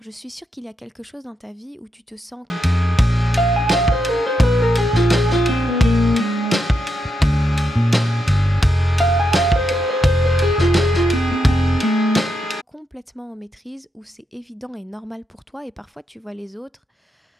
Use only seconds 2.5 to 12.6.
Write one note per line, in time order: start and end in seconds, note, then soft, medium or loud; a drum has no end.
2.50 2.95 A3 medium
2.50 2.95 D#4 medium
2.50 8.59 G#4 medium
2.63 2.93 F2 medium
2.63 ride medium
2.98 4.17 A#1 medium
2.98 8.59 C#4 medium
2.98 8.59 D4 medium
2.98 kick loud
2.98 ride medium
3.34 3.54 F5 medium
3.34 ride medium
3.56 3.71 G#5 medium
3.69 snare loud
3.69 ride medium
3.73 3.89 F5 medium
3.88 kick medium
3.92 4.09 C5 medium
4.05 4.25 A#4 medium
4.05 ride medium
4.26 4.41 C5 medium
4.40 4.85 A#1 loud
4.40 4.60 B4 medium
4.40 kick loud
4.40 ride medium
4.62 4.77 A#4 medium
4.75 4.95 G#4 medium
4.75 ride medium
4.93 5.67 A#1 medium
4.93 5.12 F4 medium
4.93 snare soft
5.10 5.30 G#4 medium
5.10 snare loud
5.10 ride medium
5.30 5.47 F4 medium
5.30 snare soft
5.46 5.67 C4 loud
5.46 ride medium
5.67 5.82 B3 medium
5.81 6.11 A#1 medium
5.81 6.17 A#3 loud
5.81 kick loud
5.81 ride medium
6.16 6.52 G#3 loud
6.16 ride medium
6.51 snare loud
6.51 ride medium
6.70 kick medium
6.87 ride medium
7.05 muted fingered electric bass stroke soft
7.22 7.67 D2 loud
7.22 kick loud
7.22 ride medium
7.57 ride medium
7.76 8.19 A#2 medium
7.92 snare loud
7.92 ride medium
8.27 8.57 G1 medium
8.27 ride medium
8.62 9.81 F1 medium
8.62 12.62 A3 medium
8.62 12.62 D#4 medium
8.62 12.62 G#4 medium
8.62 kick loud
8.62 ride medium
8.98 9.17 F5 loud
8.98 ride medium
9.20 9.35 G#5 loud
9.33 9.53 F5 medium
9.33 snare loud
9.33 ride medium
9.52 kick medium
9.56 9.70 C5 medium
9.69 9.88 C5 loud
9.69 ride medium
9.90 10.05 C5 medium
10.03 10.49 F1 loud
10.03 10.23 C5 medium
10.03 kick loud
10.03 ride medium
10.26 10.41 C5 medium
10.39 10.59 G#4 loud
10.39 ride medium
10.58 11.31 F1 medium
10.58 10.76 F4 medium
10.58 snare soft
10.74 10.94 G#4 medium
10.74 snare loud
10.74 ride medium
10.94 11.11 F4 medium
10.94 snare soft
11.10 11.29 C4 medium
11.10 ride medium
11.31 11.46 C4 medium
11.45 11.75 F1 medium
11.45 11.81 C4 medium
11.45 kick loud
11.45 ride medium
11.80 12.16 A3 loud
11.80 ride medium
12.15 snare loud
12.15 ride medium
12.50 ride medium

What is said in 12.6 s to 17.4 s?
complètement en maîtrise, où c'est évident et normal pour toi, et parfois tu vois les autres